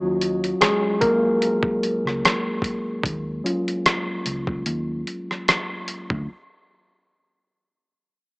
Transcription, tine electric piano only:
0, 0, Header, 1, 2, 480
1, 0, Start_track
1, 0, Key_signature, -6, "minor"
1, 0, Tempo, 810811
1, 1797, Time_signature, 4, 2, 24, 8
1, 4970, End_track
2, 0, Start_track
2, 0, Title_t, "Tine electric piano"
2, 0, Program_c, 0, 4
2, 0, Control_c, 0, 64, 127
2, 0, Note_on_c, 0, 54, 74
2, 0, Note_on_c, 0, 61, 44
2, 0, Note_on_c, 0, 65, 51
2, 0, Note_on_c, 0, 66, 92
2, 340, Note_off_c, 0, 54, 0
2, 360, Note_on_c, 0, 68, 88
2, 369, Note_on_c, 0, 56, 74
2, 373, Note_off_c, 0, 66, 0
2, 467, Note_off_c, 0, 68, 0
2, 474, Note_off_c, 0, 56, 0
2, 577, Note_off_c, 0, 61, 0
2, 578, Note_off_c, 0, 65, 0
2, 597, Note_on_c, 0, 70, 96
2, 608, Note_on_c, 0, 58, 80
2, 2037, Note_on_c, 0, 54, 57
2, 2040, Note_on_c, 0, 61, 52
2, 2044, Note_on_c, 0, 65, 60
2, 2733, Note_off_c, 0, 54, 0
2, 2735, Note_off_c, 0, 61, 0
2, 2737, Note_off_c, 0, 65, 0
2, 3213, Note_off_c, 0, 70, 0
2, 3218, Note_off_c, 0, 58, 0
2, 3724, Control_c, 0, 64, 0
2, 4970, End_track
0, 0, End_of_file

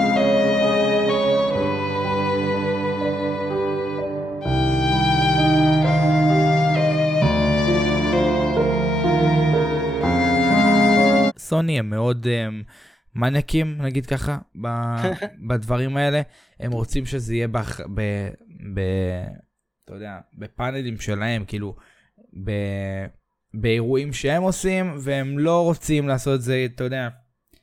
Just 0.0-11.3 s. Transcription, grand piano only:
0, 0, Header, 1, 2, 480
1, 0, Start_track
1, 0, Key_signature, -3, "minor"
1, 0, Tempo, 930233
1, 800, Time_signature, 6, 3, 24, 8
1, 800, Tempo, 970874
1, 2240, Tempo, 914634
1, 4640, Tempo, 985222
1, 5120, Tempo, 924499
1, 5793, End_track
2, 0, Start_track
2, 0, Title_t, "Grand piano"
2, 0, Program_c, 0, 0
2, 0, Control_c, 0, 64, 127
2, 0, Note_on_c, 0, 41, 48
2, 0, Note_on_c, 0, 56, 36
2, 0, Note_on_c, 0, 65, 34
2, 82, Note_on_c, 0, 73, 39
2, 225, Note_off_c, 0, 65, 0
2, 318, Note_on_c, 0, 68, 37
2, 462, Note_off_c, 0, 73, 0
2, 559, Note_on_c, 0, 73, 34
2, 702, Note_off_c, 0, 68, 0
2, 785, Note_off_c, 0, 41, 0
2, 800, Note_on_c, 0, 43, 39
2, 801, Note_off_c, 0, 73, 0
2, 811, Note_off_c, 0, 56, 0
2, 811, Control_c, 0, 64, 0
2, 909, Control_c, 0, 64, 127
2, 1042, Note_on_c, 0, 55, 32
2, 1283, Note_on_c, 0, 62, 28
2, 1425, Note_off_c, 0, 55, 0
2, 1523, Note_on_c, 0, 74, 35
2, 1668, Note_off_c, 0, 62, 0
2, 1766, Note_on_c, 0, 67, 33
2, 1909, Note_off_c, 0, 74, 0
2, 2003, Note_on_c, 0, 74, 32
2, 2148, Note_off_c, 0, 67, 0
2, 2219, Note_off_c, 0, 43, 0
2, 2234, Note_on_c, 0, 36, 41
2, 2238, Note_off_c, 0, 74, 0
2, 2247, Control_c, 0, 64, 0
2, 2340, Control_c, 0, 64, 127
2, 2476, Note_on_c, 0, 55, 31
2, 2719, Note_on_c, 0, 63, 33
2, 2866, Note_off_c, 0, 55, 0
2, 2965, Note_on_c, 0, 72, 38
2, 3107, Note_off_c, 0, 63, 0
2, 3205, Note_on_c, 0, 67, 35
2, 3349, Note_off_c, 0, 72, 0
2, 3448, Note_on_c, 0, 72, 34
2, 3585, Note_off_c, 0, 67, 0
2, 3657, Note_off_c, 0, 36, 0
2, 3682, Note_off_c, 0, 72, 0
2, 3685, Note_on_c, 0, 38, 45
2, 3690, Control_c, 0, 64, 0
2, 3769, Control_c, 0, 64, 127
2, 3923, Note_on_c, 0, 53, 37
2, 4158, Note_on_c, 0, 65, 36
2, 4300, Note_off_c, 0, 53, 0
2, 4394, Note_on_c, 0, 70, 44
2, 4539, Note_off_c, 0, 65, 0
2, 4642, Note_on_c, 0, 65, 44
2, 4781, Note_off_c, 0, 70, 0
2, 4883, Note_on_c, 0, 70, 40
2, 5025, Note_off_c, 0, 65, 0
2, 5100, Note_off_c, 0, 38, 0
2, 5120, Note_off_c, 0, 70, 0
2, 5125, Note_on_c, 0, 41, 51
2, 5127, Control_c, 0, 64, 0
2, 5201, Control_c, 0, 64, 127
2, 5371, Note_on_c, 0, 56, 42
2, 5611, Note_on_c, 0, 61, 35
2, 5611, Note_on_c, 0, 73, 37
2, 5747, Note_off_c, 0, 56, 0
2, 5793, Note_off_c, 0, 41, 0
2, 5793, Note_off_c, 0, 61, 0
2, 5793, Note_off_c, 0, 73, 0
2, 5793, End_track
0, 0, End_of_file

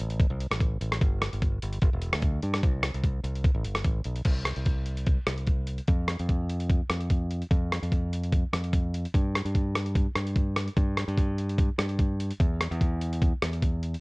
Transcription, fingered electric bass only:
0, 0, Header, 1, 2, 480
1, 0, Start_track
1, 0, Key_signature, 0, "major"
1, 0, Tempo, 406780
1, 1193, Time_signature, 4, 2, 24, 8
1, 16521, End_track
2, 0, Start_track
2, 0, Title_t, "Fingered electric bass"
2, 0, Program_c, 0, 33
2, 2, Note_on_c, 0, 33, 94
2, 313, Note_off_c, 0, 33, 0
2, 357, Note_on_c, 0, 36, 102
2, 564, Note_off_c, 0, 36, 0
2, 600, Note_on_c, 0, 33, 87
2, 901, Note_off_c, 0, 33, 0
2, 954, Note_on_c, 0, 33, 92
2, 1158, Note_off_c, 0, 33, 0
2, 1191, Note_on_c, 0, 31, 109
2, 1505, Note_off_c, 0, 31, 0
2, 1561, Note_on_c, 0, 31, 92
2, 1861, Note_off_c, 0, 31, 0
2, 1917, Note_on_c, 0, 31, 90
2, 2119, Note_off_c, 0, 31, 0
2, 2150, Note_on_c, 0, 31, 103
2, 2259, Note_off_c, 0, 31, 0
2, 2278, Note_on_c, 0, 28, 100
2, 2483, Note_off_c, 0, 28, 0
2, 2522, Note_on_c, 0, 38, 92
2, 2820, Note_off_c, 0, 38, 0
2, 2868, Note_on_c, 0, 43, 96
2, 3073, Note_off_c, 0, 43, 0
2, 3105, Note_on_c, 0, 36, 117
2, 3420, Note_off_c, 0, 36, 0
2, 3473, Note_on_c, 0, 36, 86
2, 3774, Note_off_c, 0, 36, 0
2, 3820, Note_on_c, 0, 36, 88
2, 4137, Note_off_c, 0, 36, 0
2, 4187, Note_on_c, 0, 33, 95
2, 4285, Note_off_c, 0, 33, 0
2, 4303, Note_on_c, 0, 31, 76
2, 4520, Note_off_c, 0, 31, 0
2, 4538, Note_on_c, 0, 33, 84
2, 4757, Note_off_c, 0, 33, 0
2, 4782, Note_on_c, 0, 35, 83
2, 4999, Note_off_c, 0, 35, 0
2, 5014, Note_on_c, 0, 36, 92
2, 5333, Note_off_c, 0, 36, 0
2, 5383, Note_on_c, 0, 36, 90
2, 6098, Note_off_c, 0, 36, 0
2, 6215, Note_on_c, 0, 36, 74
2, 6834, Note_off_c, 0, 36, 0
2, 6939, Note_on_c, 0, 41, 93
2, 7256, Note_off_c, 0, 41, 0
2, 7311, Note_on_c, 0, 41, 93
2, 8023, Note_off_c, 0, 41, 0
2, 8138, Note_on_c, 0, 41, 76
2, 8757, Note_off_c, 0, 41, 0
2, 8860, Note_on_c, 0, 41, 99
2, 9177, Note_off_c, 0, 41, 0
2, 9234, Note_on_c, 0, 41, 98
2, 9946, Note_off_c, 0, 41, 0
2, 10064, Note_on_c, 0, 41, 81
2, 10681, Note_off_c, 0, 41, 0
2, 10788, Note_on_c, 0, 43, 94
2, 11103, Note_off_c, 0, 43, 0
2, 11151, Note_on_c, 0, 43, 90
2, 11865, Note_off_c, 0, 43, 0
2, 11980, Note_on_c, 0, 43, 75
2, 12600, Note_off_c, 0, 43, 0
2, 12705, Note_on_c, 0, 43, 96
2, 13022, Note_off_c, 0, 43, 0
2, 13072, Note_on_c, 0, 43, 88
2, 13788, Note_off_c, 0, 43, 0
2, 13905, Note_on_c, 0, 43, 83
2, 14525, Note_off_c, 0, 43, 0
2, 14631, Note_on_c, 0, 40, 98
2, 14948, Note_off_c, 0, 40, 0
2, 15000, Note_on_c, 0, 40, 98
2, 15715, Note_off_c, 0, 40, 0
2, 15843, Note_on_c, 0, 40, 79
2, 16458, Note_off_c, 0, 40, 0
2, 16521, End_track
0, 0, End_of_file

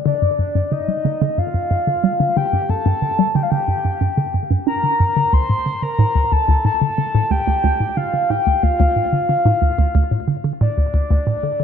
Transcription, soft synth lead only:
0, 0, Header, 1, 2, 480
1, 0, Start_track
1, 0, Key_signature, -2, "minor"
1, 0, Tempo, 659341
1, 43, Time_signature, 4, 2, 24, 8
1, 8472, End_track
2, 0, Start_track
2, 0, Title_t, "Soft synth lead"
2, 0, Program_c, 0, 80
2, 47, Note_on_c, 0, 74, 102
2, 526, Note_on_c, 0, 75, 90
2, 537, Note_off_c, 0, 74, 0
2, 1008, Note_on_c, 0, 77, 97
2, 1019, Note_off_c, 0, 75, 0
2, 1720, Note_off_c, 0, 77, 0
2, 1725, Note_on_c, 0, 79, 97
2, 1964, Note_on_c, 0, 81, 109
2, 1975, Note_off_c, 0, 79, 0
2, 2444, Note_on_c, 0, 79, 80
2, 2454, Note_off_c, 0, 81, 0
2, 2495, Note_on_c, 0, 77, 69
2, 2506, Note_off_c, 0, 79, 0
2, 2550, Note_on_c, 0, 79, 88
2, 2561, Note_off_c, 0, 77, 0
2, 3165, Note_off_c, 0, 79, 0
2, 3402, Note_on_c, 0, 82, 112
2, 3883, Note_on_c, 0, 84, 121
2, 3894, Note_off_c, 0, 82, 0
2, 4243, Note_on_c, 0, 82, 113
2, 4254, Note_off_c, 0, 84, 0
2, 4604, Note_on_c, 0, 81, 102
2, 4615, Note_off_c, 0, 82, 0
2, 4839, Note_off_c, 0, 81, 0
2, 4843, Note_on_c, 0, 81, 113
2, 5322, Note_on_c, 0, 79, 101
2, 5333, Note_off_c, 0, 81, 0
2, 5803, Note_on_c, 0, 77, 94
2, 5814, Note_off_c, 0, 79, 0
2, 6045, Note_on_c, 0, 79, 93
2, 6055, Note_off_c, 0, 77, 0
2, 6284, Note_on_c, 0, 77, 88
2, 6295, Note_off_c, 0, 79, 0
2, 6756, Note_off_c, 0, 77, 0
2, 6761, Note_on_c, 0, 77, 84
2, 7453, Note_off_c, 0, 77, 0
2, 7725, Note_on_c, 0, 74, 108
2, 8472, Note_off_c, 0, 74, 0
2, 8472, End_track
0, 0, End_of_file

